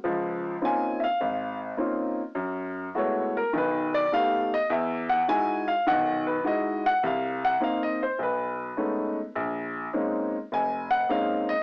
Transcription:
0.04 0.55 C#2 medium
0.04 0.55 F3 medium
0.61 1.04 A#3 soft
0.61 1.04 C4 soft
0.61 1.04 C#4 medium
0.61 1.04 D#4 soft
0.61 1.04 F4 medium
0.61 1.03 G#5 medium
1.00 1.02 E5 medium
1.00 1.57 F5 medium
1.21 1.71 G#1 medium
1.77 2.20 A#3 medium
1.77 2.20 C4 medium
1.77 2.20 C#4 soft
1.77 2.20 D#4 soft
1.77 2.20 F4 medium
2.35 2.86 F#2 medium
2.95 3.37 G#3 medium
2.95 3.37 A3 soft
2.95 3.37 B3 medium
2.95 3.37 E4 medium
2.95 3.37 F#4 medium
2.95 3.35 C#5 medium
3.37 3.53 A#4 medium
3.53 4.04 B1 medium
3.53 4.04 D#3 medium
3.58 3.94 B4 medium
3.94 4.11 D5 medium
4.12 4.54 A3 medium
4.12 4.53 B3 medium
4.12 4.54 D#4 soft
4.12 4.54 G4 medium
4.12 4.51 F5 loud
4.54 4.70 D#5 loud
4.70 5.20 E2 medium
4.70 5.09 E5 medium
5.09 5.27 F#5 medium
5.28 5.70 G#3 medium
5.28 5.70 D#4 medium
5.28 5.70 E4 medium
5.28 5.70 F#4 medium
5.28 5.67 G#5 loud
5.68 5.85 F5 medium
5.86 6.37 B1 medium
5.86 6.37 D#3 medium
5.86 6.25 F#5 loud
6.27 6.44 B4 medium
6.44 6.86 G#3 medium
6.44 6.86 D#4 medium
6.44 6.86 E4 medium
6.44 6.86 F#4 medium
6.44 6.84 D#5 medium
6.86 7.02 F#5 loud
7.03 7.53 C2 medium
7.03 7.43 F5 medium
7.45 7.61 F#5 loud
7.60 8.02 A#3 medium
7.60 8.02 C4 medium
7.60 8.03 D#4 medium
7.60 7.81 F5 medium
7.83 8.00 D#5 medium
8.03 8.20 C5 medium
8.19 8.69 B1 medium
8.23 9.15 B4 medium
8.77 9.19 G#3 medium
8.77 9.19 A3 soft
8.77 9.19 B3 soft
8.77 9.19 C#4 soft
8.77 9.19 D#4 medium
9.35 9.86 A#1 medium
9.93 10.35 G#3 medium
9.93 10.35 A#3 medium
9.93 10.35 C4 medium
9.93 10.35 C#4 medium
9.93 10.35 D#4 medium
10.52 11.02 F1 medium
10.52 10.91 G#5 medium
10.91 11.08 F#5 loud
11.09 11.51 G#3 medium
11.09 11.51 A#3 medium
11.09 11.51 C4 medium
11.09 11.52 C#4 soft
11.09 11.52 D#4 medium
11.09 11.49 F5 medium
11.49 11.62 D#5 medium

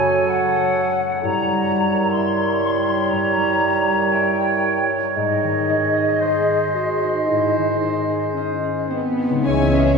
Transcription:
0.00 1.27 F#2 medium
0.00 1.27 C#3 soft
0.00 0.97 F#3 medium
0.00 0.99 C#4 soft
0.00 1.20 A4 soft
0.00 0.32 C#5 soft
0.00 0.92 C#5 medium
0.00 0.33 G#5 medium
0.00 2.42 C#6 soft
0.10 0.55 A4 soft
0.32 0.76 C#5 soft
0.32 1.23 F#5 medium
0.56 1.27 A4 soft
0.78 2.62 C#5 soft
1.01 4.91 C#4 soft
1.23 3.11 G2 soft
1.23 5.11 G3 medium
1.23 4.80 E4 soft
1.23 6.22 C#5 soft
1.23 2.13 A#5 medium
1.47 3.36 G3 soft
1.70 2.86 E4 soft
1.93 2.38 A#4 soft
2.14 4.12 E5 soft
2.14 3.09 C6 medium
2.40 3.87 A#4 soft
2.64 4.63 C#5 soft
2.88 3.61 E4 soft
3.09 5.20 G2 soft
3.09 4.10 A#5 medium
3.37 5.20 G3 soft
3.63 4.89 E4 soft
3.88 4.38 A#4 soft
4.11 5.20 E5 soft
4.11 4.85 G5 medium
4.39 5.20 A#4 soft
4.64 5.20 C#5 soft
4.90 5.20 E4 soft
5.14 7.29 G#2 soft
5.14 9.04 G#3 soft
5.14 6.05 D#4 soft
5.14 8.30 D#5 medium
5.43 7.56 D#3 soft
5.69 7.02 D#4 soft
5.97 6.48 G#4 soft
6.21 6.77 G#4 soft
6.21 9.07 C5 soft
6.21 8.36 D#5 soft
6.49 8.09 G#4 soft
6.75 7.27 F#4 soft
6.75 8.89 C5 soft
7.04 7.82 D#4 soft
7.28 9.52 G#2 soft
7.28 7.83 E4 soft
7.57 9.52 D#3 soft
7.81 8.35 D#4 soft
7.81 9.17 D#4 soft
8.10 8.62 G#4 soft
8.34 8.92 C#4 soft
8.34 9.52 D#5 soft
8.63 9.42 G#4 soft
8.89 9.42 B3 medium
8.89 9.46 C4 soft
8.89 9.51 C5 soft
9.19 9.51 D#4 soft
9.30 9.98 C#3 soft
9.34 9.98 G#3 soft
9.38 9.98 E4 soft
9.43 9.98 C#2 medium
9.43 9.98 G#3 soft
9.43 9.98 C#4 medium
9.43 9.72 E4 soft
9.43 9.98 G#4 soft
9.43 9.98 C#5 medium
9.43 9.72 C#5 soft
9.43 9.98 E5 medium
9.43 9.72 G#5 soft
9.48 9.98 E3 soft
9.48 9.98 G#4 soft
9.74 9.98 C#4 soft
9.74 9.98 G#4 soft
9.74 9.98 E5 soft

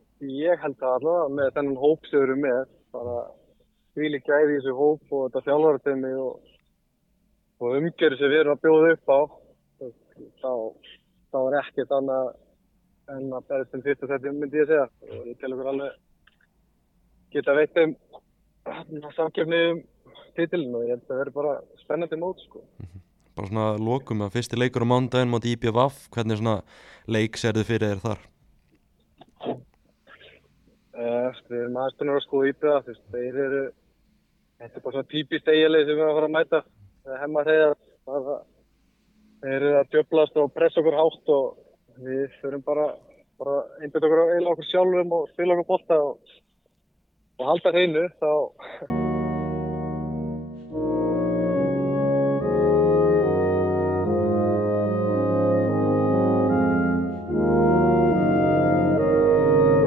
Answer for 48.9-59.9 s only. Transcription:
48.90 50.40 D#2 soft
48.90 50.36 F#3 soft
48.90 50.36 A#3 soft
48.90 50.36 D#4 soft
48.90 50.30 F#4 soft
50.71 51.57 A#1 soft
50.71 51.57 F3 soft
50.71 51.57 D#4 medium
50.71 51.15 A#4 soft
50.71 52.43 C#5 soft
51.14 52.40 C#5 soft
51.55 52.40 C#2 soft
51.55 51.99 F#3 soft
51.55 52.40 C#4 medium
51.97 52.39 G#3 soft
52.40 53.22 D#2 soft
52.40 52.83 F#3 soft
52.40 53.25 G#4 medium
52.40 53.26 C5 soft
52.40 54.05 D#5 soft
52.82 53.25 F3 soft
53.23 54.06 F#2 soft
53.23 54.06 D#3 soft
53.23 54.06 F#4 medium
53.23 53.64 A#4 soft
53.65 54.04 A#4 soft
54.04 56.51 G#2 soft
54.04 54.88 G#3 soft
54.04 54.59 F4 medium
54.04 54.86 C5 soft
54.04 56.51 D#5 soft
54.59 55.13 D#4 medium
54.87 55.30 F#3 soft
54.87 55.71 C5 soft
55.14 55.69 C#4 medium
55.28 55.69 F3 medium
55.68 56.09 D#3 medium
55.68 56.89 C4 medium
55.68 57.03 G#4 soft
56.09 56.50 F#3 medium
56.49 57.02 F2 medium
56.49 57.02 G#3 medium
56.49 57.02 F5 medium
57.29 58.13 D#2 medium
57.29 57.72 G#3 medium
57.29 58.14 F4 medium
57.29 58.15 A#4 medium
57.29 59.00 F5 medium
57.70 58.11 F#3 medium
58.12 58.97 F#1 medium
58.12 58.56 F#3 medium
58.12 59.00 D#4 medium
58.12 59.00 D#5 medium
58.54 58.97 F3 medium
58.98 59.86 G#1 medium
58.98 59.42 D#3 medium
58.98 59.85 A#4 loud
58.98 59.86 C#5 medium
58.98 59.85 D#5 medium
59.41 59.84 C#3 medium
59.83 59.86 D#3 soft

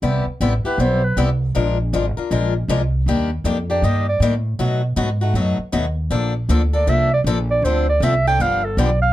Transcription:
0.02 0.25 C2 medium
0.02 0.24 C3 medium
0.02 0.24 G3 medium
0.02 0.24 B3 medium
0.02 0.24 E4 medium
0.02 0.25 G4 medium
0.26 muted upright bass stroke soft
0.40 0.63 A1 medium
0.40 0.52 C3 medium
0.40 0.52 G3 medium
0.40 0.52 B3 medium
0.40 0.53 E4 medium
0.40 0.53 G4 medium
0.64 0.79 B3 soft
0.64 0.79 E4 soft
0.64 0.78 G4 medium
0.64 0.81 B4 medium
0.64 muted upright bass stroke soft
0.78 1.15 B1 medium
0.78 1.01 C3 medium
0.78 1.01 G3 medium
0.78 1.01 B3 medium
0.78 1.01 E4 medium
0.78 1.01 G4 medium
0.78 1.06 C5 medium
1.04 1.18 B4 medium
1.17 1.54 C2 medium
1.17 1.28 C3 medium
1.17 1.29 G3 medium
1.17 1.29 B3 medium
1.17 1.29 E4 medium
1.17 1.29 G4 medium
1.55 1.92 A#1 medium
1.55 1.76 F3 medium
1.55 1.77 G#3 medium
1.55 1.77 D4 medium
1.55 1.77 F4 medium
1.55 1.77 A#4 medium
1.93 2.15 G#1 medium
1.93 2.05 F3 medium
1.93 2.05 G#3 medium
1.93 2.05 D4 medium
1.93 2.05 F4 medium
1.93 2.05 A#4 medium
2.17 2.31 D4 soft
2.17 2.31 F4 medium
2.17 2.30 A#4 medium
2.17 muted upright bass stroke soft
2.31 2.68 A#1 medium
2.31 2.53 F3 medium
2.31 2.53 G#3 medium
2.31 2.53 D4 medium
2.31 2.53 F4 medium
2.31 2.53 A#4 medium
2.68 3.06 C2 medium
2.68 2.81 F3 medium
2.68 2.81 G#3 medium
2.68 2.81 D4 medium
2.68 2.81 F4 medium
2.68 2.81 A#4 medium
3.06 3.44 D#2 medium
3.06 3.29 D#3 medium
3.06 3.29 G3 medium
3.06 3.29 A#3 medium
3.06 3.29 D4 medium
3.06 3.29 G4 medium
3.44 3.82 F2 medium
3.44 3.56 D#3 medium
3.44 3.57 G3 medium
3.44 3.57 A#3 medium
3.44 3.57 D4 medium
3.44 3.57 G4 medium
3.70 3.83 A#3 soft
3.70 3.83 D4 medium
3.70 3.83 G4 medium
3.70 3.86 D5 medium
3.82 4.20 G2 medium
3.82 4.05 D#3 medium
3.82 4.05 G3 medium
3.82 4.05 A#3 medium
3.82 4.05 D4 medium
3.82 4.06 G4 medium
3.82 4.08 D#5 medium
4.09 4.21 D5 medium
4.20 4.57 A2 medium
4.20 4.33 D#3 medium
4.20 4.33 G3 medium
4.20 4.33 A#3 medium
4.20 4.33 D4 medium
4.20 4.34 G4 medium
4.59 4.96 B2 medium
4.59 4.81 B2 medium
4.59 4.81 F#3 medium
4.59 4.81 A3 medium
4.59 4.81 D#4 medium
4.59 4.81 F#4 medium
4.96 5.33 G#2 medium
4.96 5.08 B2 medium
4.96 5.08 F#3 medium
4.96 5.08 A3 medium
4.96 5.09 D#4 medium
4.96 5.09 F#4 medium
5.21 5.34 A3 soft
5.21 5.35 D#4 soft
5.21 5.35 F#4 medium
5.34 5.57 F#2 medium
5.34 5.57 B2 medium
5.34 5.57 F#3 medium
5.34 5.57 A3 medium
5.34 5.57 D#4 medium
5.34 5.57 F#4 medium
5.58 muted upright bass stroke soft
5.72 6.10 D#2 medium
5.72 5.84 B2 medium
5.72 5.84 F#3 medium
5.72 5.84 A3 medium
5.72 5.85 D#4 medium
5.72 5.85 F#4 medium
6.11 6.48 A#1 medium
6.11 6.32 D3 medium
6.11 6.32 F3 medium
6.11 6.33 A#3 medium
6.11 6.33 D4 medium
6.11 6.33 A4 medium
6.49 6.86 D2 medium
6.49 6.61 D3 medium
6.49 6.61 F3 medium
6.49 6.61 A#3 medium
6.49 6.61 D4 medium
6.49 6.61 A4 medium
6.73 6.87 A#3 soft
6.73 6.87 D4 medium
6.73 6.87 A4 medium
6.73 6.91 D5 medium
6.87 7.24 C2 medium
6.87 7.09 D3 medium
6.87 7.09 F3 medium
6.87 7.09 A#3 medium
6.87 7.09 D4 medium
6.87 7.09 A4 medium
6.87 7.12 E5 medium
7.14 7.21 D5 medium
7.24 7.61 A#1 medium
7.24 7.37 D3 medium
7.24 7.37 F3 medium
7.24 7.37 A#3 medium
7.24 7.38 D4 medium
7.24 7.38 A4 medium
7.50 7.66 D5 medium
7.62 7.99 D2 medium
7.62 7.85 D3 medium
7.62 7.86 F3 medium
7.62 7.86 C4 medium
7.62 7.86 D4 medium
7.62 7.86 A4 medium
7.62 7.88 C5 medium
7.89 8.05 D5 medium
8.00 8.37 C2 medium
8.00 8.13 D3 medium
8.00 8.13 F3 medium
8.00 8.13 C4 medium
8.00 8.13 D4 medium
8.00 8.13 A4 medium
8.00 8.26 E5 medium
8.27 8.40 C4 soft
8.27 8.40 D4 medium
8.27 8.39 A4 medium
8.27 8.43 G5 loud
8.39 8.76 G1 medium
8.39 8.61 D3 medium
8.39 8.61 F3 medium
8.39 8.61 B3 medium
8.39 8.61 D4 medium
8.39 8.61 G4 medium
8.39 8.66 F5 medium
8.65 8.80 A4 medium
8.77 9.13 B1 medium
8.77 8.89 D3 medium
8.77 8.89 F3 medium
8.77 8.89 B3 medium
8.77 8.89 D4 medium
8.77 8.89 G4 loud
8.77 9.01 D5 medium
9.02 9.13 F5 medium

